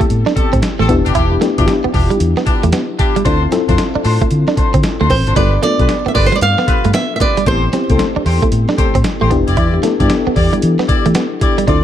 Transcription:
Already playing: B3 C4 E4 G4 A4
0.00 A3, kick, closed hi-hat
0.10 A2, closed hi-hat
0.26 D4, snare
0.36 C4 G4 A4, muted clean electric guitar stroke, muted fingered electric bass stroke, kick, closed hi-hat
0.53 A2 C4, kick, closed hi-hat
0.62 muted clean electric guitar stroke, snare, closed hi-hat
0.79 A1 A3 C4 G4 A4
0.89 B3 D4 E4 G4, kick, closed hi-hat
1.05 F1 D4 E4 G4, closed hi-hat
1.15 E1 D4 E4 G4, kick, closed hi-hat
1.32 muted clean electric guitar stroke
1.41 A3 B3 D4 E4 G4, snare, closed hi-hat
1.58 G1 B3 D4 E4 F4 G4, kick, closed hi-hat
1.66 G4, snare, closed hi-hat
1.84 B3, muted fingered electric bass stroke
1.94 E1 D4 E4 G4, muted clean electric guitar stroke, kick, open hi-hat
2.10 G3, closed hi-hat
2.20 E2, closed hi-hat
2.37 B3, snare
2.46 D4 E4 G4, muted clean electric guitar stroke, muted fingered electric bass stroke, kick, closed hi-hat
2.63 E2 A3, closed hi-hat
2.72 B3, snare, closed hi-hat
2.99 D4 E4 G4, muted clean electric guitar stroke, kick, closed hi-hat
3.16 G3, closed hi-hat
3.25 D2 C4 D4 E4 F4 A4 C5, kick, closed hi-hat
3.43 muted clean electric guitar stroke
3.52 C4 E4 F4 A4, snare, closed hi-hat
3.68 F2 C4 D4 E4 F4 A4 C5, kick, closed hi-hat
3.78 snare, closed hi-hat
3.95 D4, muted fingered electric bass stroke
4.04 A2 D4 F4 C5, muted clean electric guitar stroke, open hi-hat
4.21 A3, kick, closed hi-hat
4.31 D3, closed hi-hat
4.48 D4, snare
4.57 D4 F4 C5, muted clean electric guitar stroke, muted fingered electric bass stroke, kick, closed hi-hat
4.74 D3 C4, kick, closed hi-hat
4.83 muted clean electric guitar stroke, snare, closed hi-hat
5.00 D2 A3 D4 F4 C5
5.10 A1 C4 C5, kick, open hi-hat
5.26 G#1 D4 F4 C5, closed hi-hat
5.36 G1 G3 B3 D4 F4 G4 A4 B4 D5, kick, closed hi-hat
5.54 muted clean electric guitar stroke
5.63 A3 B3 D4 F4 A4 D5, snare, closed hi-hat
5.79 B1 B3 D4 F4 G4 A4 B4, kick, closed hi-hat
5.89 snare, closed hi-hat
6.06 B3 E5, muted fingered electric bass stroke
6.15 G1 F4 G4 B4 D5, muted clean electric guitar stroke, kick, open hi-hat
6.26 C5
6.32 G3 D5, closed hi-hat
6.41 G2 F5, closed hi-hat
6.58 B3, snare
6.68 F4 G4 B4, muted fingered electric bass stroke, muted clean electric guitar stroke, kick, closed hi-hat
6.84 G2 A3, closed hi-hat
6.94 B3 E5, snare, closed hi-hat
7.16 E5
7.20 F4 G4 B4 D5, muted clean electric guitar stroke, kick, closed hi-hat
7.37 G3, closed hi-hat
7.46 A1 A3 B3 C4 E4 G4 A4 C5, kick, closed hi-hat
7.64 muted clean electric guitar stroke
7.73 B3 C4 E4 G4, snare, closed hi-hat
7.90 C2 A3 C4 E4 G4 A4 C5, kick, closed hi-hat
7.99 snare, closed hi-hat
8.16 D4, muted fingered electric bass stroke
8.25 E2 G4 A4 C5, muted clean electric guitar stroke, open hi-hat
8.42 A3, kick, closed hi-hat
8.52 A2, closed hi-hat
8.69 D4, snare
8.78 G4 A4 C5, muted clean electric guitar stroke, muted fingered electric bass stroke, kick, closed hi-hat
8.95 A2 C4, kick, closed hi-hat
9.04 muted clean electric guitar stroke, snare, closed hi-hat
9.21 A1 A3 G4 A4 C5
9.31 E1 B3 D4 E4 G4, kick, closed hi-hat
9.47 F1 E4 G4 D5, closed hi-hat
9.57 E2 E4 G4 D5, kick, closed hi-hat
9.74 muted clean electric guitar stroke
9.83 A3 B3 D4 E4 A4, snare, closed hi-hat
10.00 G2 B3 D4 E4 G4 D5, kick, closed hi-hat
10.10 snare, closed hi-hat
10.27 B3, muted fingered electric bass stroke
10.36 E2 E4 G4 D5, muted clean electric guitar stroke, kick, open hi-hat
10.53 G3, closed hi-hat
10.62 E3, closed hi-hat
10.79 B3, snare
10.88 E4 G4 D5, muted clean electric guitar stroke, muted fingered electric bass stroke, kick, closed hi-hat
11.06 E3 A3, closed hi-hat
11.15 B3, snare, closed hi-hat
11.40 E4 G4 D5, muted clean electric guitar stroke, kick, closed hi-hat
11.58 G3, closed hi-hat
11.67 D2 C4 D4 E4 F4 A4 C5 D5, kick, closed hi-hat

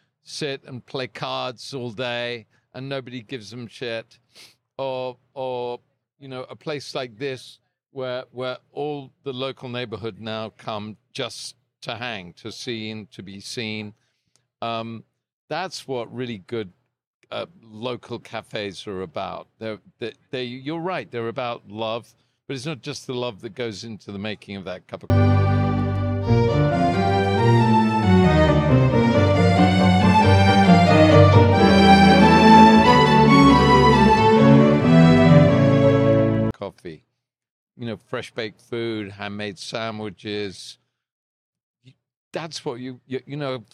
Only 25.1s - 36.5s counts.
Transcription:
Already playing: G1 G2 B3 D4 G4 D5 G5
26.27 A#1 A#2 A#3 A#4
26.49 D2 D3 D4 D5
26.72 F2 F3 F4 F5
26.94 G2 G3 G4 G5
27.38 A#2 A#3 A#4 A#5
27.60 A2 A3 A4 A5
28.04 F#2 F#3 F#4 F#5
28.25 D#2 D#3 D#4 D#5
28.48 D2 D3 D4 D5
28.69 C2 C3 C4 C5
28.92 G2 A#2 D4 A#4
29.13 G2 D3 D4 A#4 D5
29.35 G2 F3 D4 A#4 F5
29.57 F#2 F#3 D4 C5 F#5
29.80 F#2 D4 C5
30.01 F#2 A3 D4 C5 A5
30.23 G2 G3 D4 A#4 G5
30.45 G2 D4 A#4
30.65 G2 F3 D4 A#4 F5
30.87 G2 D#3 D4 A#4 D#5
31.10 G2 D3 D4 A#4 D5
31.33 G2 A#2 D4 A#4
31.54 E2 G3 E4 A4 G5
31.67 C#4 G4
31.79 E4 A4
31.89 C#4 G4
32.00 E4 A4
32.11 C#4 G4
32.21 A3 E4 A4 A5
32.33 C#4 G4
32.43 E4 A4
32.54 C#4 G4
32.64 E4 A4
32.75 C#4 G4
32.86 D2 F#3 B3 F#4 B5
32.96 A3 A4
33.06 F#3 A3 F#4 A5
33.17 A3 A4
33.28 F#3 C#4 F#4 C#6
33.40 A3 A4
33.50 C#2 G3 B3 G4 B5
33.60 A3 A4
33.71 G3 G4
33.82 A3 A4
33.93 G3 A3 G4 A5
34.05 A3 A4
34.16 D2 A2 A3 F#4 A4
34.38 C#3 C#5
34.60 D3 D5
34.82 G1 E3 B3 G4 E5
35.27 D3 D5
35.49 A1 C#3 A3 E4 C#5

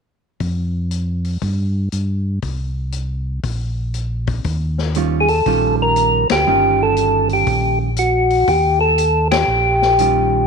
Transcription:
0.40 F2, kick, open hi-hat
0.91 closed hi-hat
1.25 open hi-hat
1.42 G2, kick, open hi-hat
1.92 G2, closed hi-hat
2.42 C2, kick, open hi-hat
2.92 closed hi-hat
3.43 A#1, kick, open hi-hat
3.94 closed hi-hat
4.27 kick, open hi-hat
4.44 D#2, kick, open hi-hat
4.78 snare
4.95 D#3 G3 C#4 F4, closed hi-hat
5.20 G#4
5.28 A4, open hi-hat
5.46 A#1 D#3 G3 C#4 F4, kick, open hi-hat
5.82 A#4
5.96 closed hi-hat
6.30 D2 G4, snare, ride
6.47 G1 D#3 G3 C#4 F4
6.83 A4
6.97 closed hi-hat
7.29 open hi-hat
7.33 G4
7.47 A#1, kick, open hi-hat
7.96 F#4, closed hi-hat
8.30 open hi-hat
8.47 D#2 G4, kick, open hi-hat
8.81 A4
8.98 closed hi-hat
9.31 G4, snare, ride
9.48 A#1
9.82 snare
9.99 D#3 G3 C#4 F4, closed hi-hat

